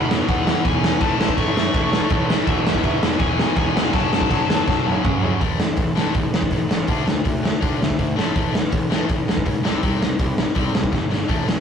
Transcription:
Already playing: E2 B2 E3
0.09 E1 E2 B2 E3, snare
0.27 E1 E2 B2 E3 F#5, kick, crash
0.46 E2 B2 E3, snare
0.63 E1 E2 B2 E3 G#5, kick, crash
0.82 E1 E2 B2 E3, snare
1.00 A1 A2 E3 A3 A5, kick, crash
1.18 A1 A2 E3 A3, snare
1.29 kick
1.37 A1 A2 E3 A3 C#6, kick, crash
1.56 F#2 A2 E3 A3, snare
1.74 A1 A2 E3 A3, kick, crash
1.91 A1 A2 E3 A3, snare
2.10 A1 A2 E3 A3, kick, crash
2.29 A2 E3 A3, snare
2.46 E1 E2 B2 E3 E5, kick, crash
2.64 E1 E2 B2 E3, snare
2.74 kick
2.84 D2 E2 B2 E3, kick, crash
3.02 E1 E2 B2 E3, snare
3.19 E1 E2 B2 E3 G#5, kick, crash
3.39 E2 B2 E3, snare
3.56 E1 E2 B2 E3 G#5, kick, crash
3.75 E1 E2 B2 E3, snare
3.93 F#1 F#2 C#3 F#3 A5, kick, crash
4.11 F#1 F#2 C#3 F#3, snare
4.21 kick
4.30 F#1 F#2 C#3 F#3, kick, crash
4.48 E2 F#2 C#3 F#3, snare
4.67 F#1 F#2 C#3 F#3, kick, snare
4.85 F#1 F#2 C#3 F#3
5.04 F#1 F#2 C#3 F#3, kick, mid tom
5.23 F#2 C#3 F#3, floor tom
5.41 A1 A2 E3 A3, kick, open hi-hat
5.58 A1 A2 E3, snare
5.77 A1 A2 E3, kick, open hi-hat
5.95 A1 A2 E3 A3, snare
6.14 A1 A2 E3, kick, open hi-hat
6.33 A1 A2 E3, snare
6.42 kick
6.51 A1 A2 E3, kick, open hi-hat
6.69 A1 A2 E3, snare
6.88 D2 D3 A3 D4, kick, open hi-hat
7.07 D2 D3 A3, snare
7.24 D2 D3 A3, kick, open hi-hat
7.43 D3 A3, snare
7.61 D2 D3 A3 D4, kick, open hi-hat
7.79 D2 D3 A3, snare
7.90 kick
7.99 D2 D3 A3, kick, open hi-hat
8.16 A1 A2 E3 A3, snare
8.35 A1 A2 E3 A3, kick, open hi-hat
8.52 A1 A2 E3, snare
8.70 A1 A2 E3, kick, open hi-hat
8.90 A1 A2 E3 A3, snare
9.09 A1 A2 E3, kick, open hi-hat
9.28 A1 A2 E3, snare
9.37 kick
9.46 C#2 A2 E3, kick, open hi-hat
9.63 C2 C3 G3 C4, snare
9.82 C2 C3 G3 C4, kick, open hi-hat
10.01 C2 C3 G3, snare
10.19 C2 C3 G3, kick, open hi-hat
10.38 C3 G3, snare
10.55 C2 C3 G3 C4, kick, open hi-hat
10.74 C2 C3 G3, snare
10.84 kick
10.92 G1 C3 G3, kick, snare
11.11 C3 G3, snare
11.28 A1 A2 E3 A3, kick, open hi-hat
11.47 A1 A2 E3, snare

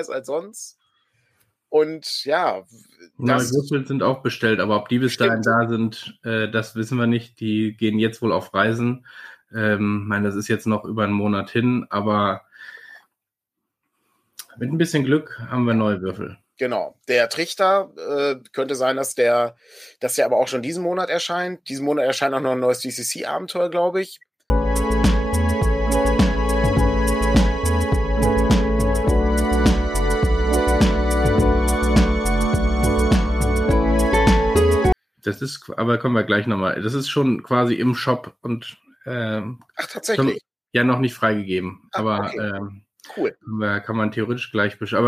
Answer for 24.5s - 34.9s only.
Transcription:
Already playing: A1 A3 C#4 G#4 C#5 G#5 B5
24.50 B4
24.76 shaker
24.90 A1, shaker
25.04 kick, snare, shaker
25.33 E2, shaker
25.49 shaker
25.62 A1, kick, shaker
25.87 A3 C#4
25.92 G#4 B4, shaker
26.05 A1, shaker
26.19 kick, snare, shaker
26.34 A1
26.49 shaker
26.64 mid tom, shaker
26.73 A1 A3 C#4, kick
26.78 G#4 B4, mid tom, shaker
27.08 shaker
27.21 A1, shaker
27.34 kick, snare, shaker
27.63 E2, shaker
27.81 shaker
27.92 A1, kick, shaker
28.17 A3 C#4
28.22 G#4 B4, mid tom, shaker
28.36 A1, shaker
28.50 kick, snare, shaker
28.65 A1
28.79 mid tom, shaker
28.95 shaker
29.04 B1 A3 D4 D5 F#5 B5, kick
29.09 F#4 B4, shaker
29.38 shaker
29.51 B1, shaker
29.65 kick, snare, shaker
29.94 F#1, shaker
30.10 shaker
30.23 B1, kick, shaker
30.48 A3 D4
30.53 F#4 B4, shaker
30.67 B1, shaker
30.81 kick, snare, shaker
30.95 B1
31.11 shaker
31.25 mid tom, shaker
31.35 B1 A3 D4, kick, mid tom
31.39 F#4 B4 C#6, shaker
31.68 shaker
31.82 B1, shaker
31.96 kick, snare, shaker
32.25 F#1, shaker
32.41 shaker
32.53 B1, kick, shaker
32.79 A3 D4, mid tom
32.84 F#4 B4, shaker
32.97 B1, shaker
33.11 kick, snare, shaker
33.26 B1
33.41 mid tom, shaker
33.56 shaker
33.65 A1 A3 C#4, kick
33.70 E4 B4 C#5 G#5 B5, shaker
33.99 shaker
34.12 A1 A4, shaker
34.27 kick, snare, shaker
34.55 E2 G#4, shaker
34.72 shaker
34.84 A1 F#4, kick, shaker

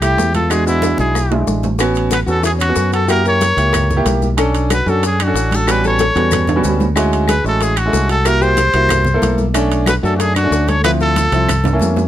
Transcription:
Already playing: C2
0.02 A3 E4 G4, high conga, high timbale, claves, maracas
0.17 E2, high bongo, low bongo, high conga, low timbale, maracas
0.34 F4 A4, high conga, high timbale, maracas
0.50 G#3 D4 E4 F#4 G#4, high bongo, high conga, high timbale, claves, maracas
0.66 G#3 B3 D4 E4 F#4, high conga, maracas
0.82 high bongo, high conga, high timbale, maracas
0.98 B1 E4 G#4, high bongo, high conga, maracas
1.15 high bongo, high conga, low timbale, claves, maracas
1.31 G#3 D4 E4, high bongo, high conga, low timbale
1.47 A1, high bongo, low bongo, high conga, maracas
1.63 high bongo, high conga, low timbale, maracas
1.79 B3 C#4 F#4, high bongo, high conga, high timbale, claves, maracas
1.95 high conga, high timbale, maracas
2.11 F#4 B4, high bongo, high conga, high timbale, claves, maracas
2.27 E2 B3 C#4 F#4 A4, high conga, maracas
2.43 E4 G#4, high bongo, high conga, high timbale, maracas
2.59 C#4 F#4, high conga, high timbale, claves, maracas
2.69 B3 C#4 F#4
2.76 F#2, high bongo, low bongo, high conga, maracas
2.92 F#4 A4, high timbale, maracas
3.08 A#3 E4 F#4 G4 A#4, high bongo, high conga, high timbale, claves, maracas
3.25 A#4 C#5, high bongo, high conga, maracas
3.41 high bongo, high conga, high timbale, maracas
3.56 C#2 A#3 E4 G4, high conga, high timbale, maracas
3.73 high bongo, high conga, low conga, high timbale, claves, maracas
3.90 high bongo, high conga, low conga, maracas
3.96 A#3 E4 G4
4.05 B1, high bongo, low bongo, high conga, high timbale, maracas
4.22 high bongo, high conga, maracas
4.37 C#4 D4 A4, high bongo, high conga, high timbale, claves, maracas
4.55 high conga, high timbale, maracas
4.70 F#4 B4, high bongo, high conga, high timbale, claves, maracas
4.86 F#2 C#4 D4 F#4 A4, high conga, maracas
5.03 D4 G#4, high bongo, high conga, high timbale, maracas
5.19 D4 F#4, high conga, high timbale, claves, maracas
5.27 C#4 D4 A4
5.34 A1, high bongo, low bongo, high conga, maracas
5.51 F#4 A4, high conga, high timbale, maracas
5.67 G3 B3 C#4 F#4 G4 B4, high bongo, high timbale, claves, maracas
5.83 A4, high bongo, high conga, maracas
5.87 C#5
5.99 high bongo, high conga, high timbale, maracas
6.15 E2 G3 B3 C#4 F#4, high bongo, high timbale, maracas
6.31 high bongo, high conga, low conga, high timbale, claves, maracas
6.47 low bongo, high conga, low conga, high timbale, maracas
6.56 G3 B3 C#4 F#4
6.63 D2, high conga, low timbale, maracas
6.80 low bongo, high conga, low timbale, maracas
6.96 G#3 C#4 E4 F#4, high bongo, high conga, high timbale, claves, maracas
7.12 high conga, high timbale, maracas
7.28 G#4 B4, high bongo, high conga, high timbale, claves, maracas
7.44 A1 G#3 C#4 E4 F#4 A4, high conga, maracas
7.60 E4 G#4, high bongo, high conga, high timbale, maracas
7.76 D4 F#4, high conga, high timbale, claves, maracas
7.86 G#3 C#4 E4 A4
7.92 C2, high bongo, low bongo, high conga, low timbale, maracas
8.09 F#4 A4, high timbale, maracas
8.25 A#3 E4 F#4 G4 A#4, high bongo, high conga, high timbale, claves, maracas
8.41 G4 C5, high bongo, high conga, maracas
8.57 high bongo, high conga, high timbale, maracas
8.73 C2 A#3 E4 F#4, high conga, high timbale, maracas
8.89 high bongo, high conga, low conga, high timbale, claves, maracas
9.05 high bongo, high conga, low conga, maracas
9.14 A#3 E4 A4
9.22 B1, high bongo, low bongo, high conga, high timbale, maracas
9.38 high bongo, high conga, maracas
9.54 A3 C#4 D4, high bongo, high timbale, claves, maracas
9.70 high conga, high timbale, maracas
9.86 F#4 B4, high bongo, high conga, high timbale, claves, maracas
10.03 F#2 A3 C#4 D4 F#4 A4, high conga, maracas
10.15 D4 F#4, high conga
10.19 D4 G#4, high bongo, high timbale, maracas
10.35 D4 F#4, high conga, high timbale, claves, maracas
10.43 A3 C#4 D4
10.51 D2, high bongo, low bongo, high conga, maracas
10.68 A4 C#5, high conga, high timbale, maracas
10.84 F3 C4 E4 F4 B4, high bongo, high conga, high timbale, claves, maracas
11.00 F4 A4, high bongo, high conga, maracas
11.16 high bongo, high conga, high timbale, maracas
11.32 C2 F3 C4 E4, high bongo, high conga, high timbale, maracas
11.49 low bongo, high conga, low conga, high timbale, claves, maracas
11.64 low bongo, high conga, low conga, high timbale, maracas
11.73 A#3 C#4 E4
11.79 F2, low bongo, high conga, low timbale, maracas
11.96 low bongo, high conga, low timbale, maracas

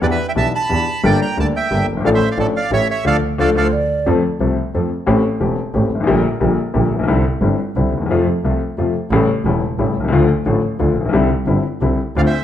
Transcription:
0.01 E2 E3 B3 D4 G4 B4 D5
0.11 B4 E5
0.29 E5 G5
0.36 B1 B2 E3 B3 D4 G4 E5 A5
0.55 A5 B5
0.69 E2 E3 B3 D4 G4
1.03 G1 G2 G3 A#3 D4 A4 D5 G5
1.22 G5 A#5
1.37 D2 D3 G3 A#3 D4 A4 D5 A5
1.56 E5 G5
1.71 G1 G2 G3 A#3 D4 A4
1.89 F#1 G1
1.97 G1 G#1
2.04 A1 A2 F3 A3 D4 A4 D5 F5
2.15 C5 E5
2.31 D5 F5
2.37 A1 A2 F3 A3 D4 A4 D5
2.56 D5 F5
2.71 A1 A2 E3 A3 C#4 G4 C#5 E5
2.91 C#5 E5
3.05 D2 D3 F3 A3 A4 D5 F5
3.38 D2 D3 F3 A3 A4 D5 F5
3.55 D2 D3 F3 A3 A4 D5 F5
3.64 C5
3.73 D5
4.06 F2 F3 A3 C4 A4
4.40 C2 C3 F3 A3 C4 A4
4.74 F2 F3 A3 C4 A4
5.06 A1 A2 E3 A3 C4 G4
5.40 E1 E2 E3 A3 C4 G4
5.74 A1 A2 E3 A3 C4 G4
5.91 G1 G#1
6.00 G#1 A1
6.06 A#1 A#2 D3 G3 A#3 G4
6.40 A#1 A#2 D3 G3 A#3 G4
6.74 A#1 A#2 D3 G3 A#3 G4
6.91 A1 A#1
6.99 A#1 B1
7.08 C2 C3 D3 G3 C4 E4
7.41 G1 G2 D3 G3 C4 E4
7.76 C2 C3 D3 G3 C4 E4
7.93 D2 D#2
8.02 D#2
8.06 E2
8.10 F2 C3 F3 A3 F4
8.44 C2 C3 F3 A3 F4
8.78 F2 C3 F3 A3 F4
9.11 A1 A2 C#3 G3 A3 E4
9.45 E1 E2 C#3 G3 A3 E4
9.79 A1 A2 C#3 G3 A3 E4
9.96 C2
10.00 B1
10.04 C2 C#2
10.12 D2 D3 F3 A3 F4
10.46 A1 A2 D3 F3 A3 F4
10.79 D2 D3 F3 A3 F4
10.96 A1 A#1
11.05 A#1
11.09 B1 C2 D3
11.13 C2 C3 G3 C4 E4
11.47 G1 G2 D3 G3 C4 E4
11.81 C2 C3 D3 G3 C4 E4
12.16 D2 D3 A3 C4 F4 D5 F5
12.26 C5 E5

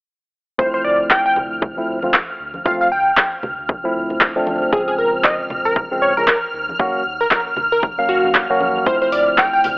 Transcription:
0.58 F3 A3 C4 E4 C5 F6, kick
0.74 C5
0.84 D2 D5
1.11 G5, kick, clap
1.26 G5
1.36 D2, low conga
1.52 D2
1.62 kick, low conga
1.77 F3 A3 C4 E4
1.88 D2
2.03 D2 F3 A3 C4 F4, high conga
2.14 kick, clap
2.40 D2
2.54 high conga
2.65 F3 A3 C4 F4 F5, kick
2.81 F5
2.92 D2 G5
3.17 kick, clap
3.43 D2, low conga
3.59 D2
3.69 kick, low conga
3.84 F3 A3 C4 E4
3.95 D2
4.10 D2, high conga
4.21 kick, clap
4.36 F3 A3 C4 D4
4.47 D2, high conga
4.62 high conga
4.72 C#3 F3 G#3 C4 G#4, kick
4.88 G#4
4.98 A#1 A#4
5.24 D#5, kick, clap
5.50 A#1, low conga
5.65 A#1 A#4
5.76 kick, low conga
5.91 C#3 F3 G#3 C4
6.02 A#1 C#5
6.17 A#1 C#3 F3 G#3 C#4 A#4, high conga
6.28 A#4, kick, clap
6.54 D#2
6.69 high conga
6.79 F#3 A#3 C#4 F#4, kick
7.05 D#2
7.21 A#4
7.31 A#4, kick, clap
7.57 D#2, low conga
7.72 D#2 A#4
7.83 kick, low conga
7.98 F#3 A#3 C#4 F5
8.09 D#2 F#4
8.24 D#2, high conga
8.35 kick, clap
8.50 F#3 A#3 C#4 F#4
8.60 D#2, high conga
8.76 high conga
8.86 F3 A3 C4 E4 C5, kick
9.02 C5
9.12 D2 D5, open hi-hat
9.38 G5, kick, clap
9.53 G5
9.64 D2, open hi-hat, low conga

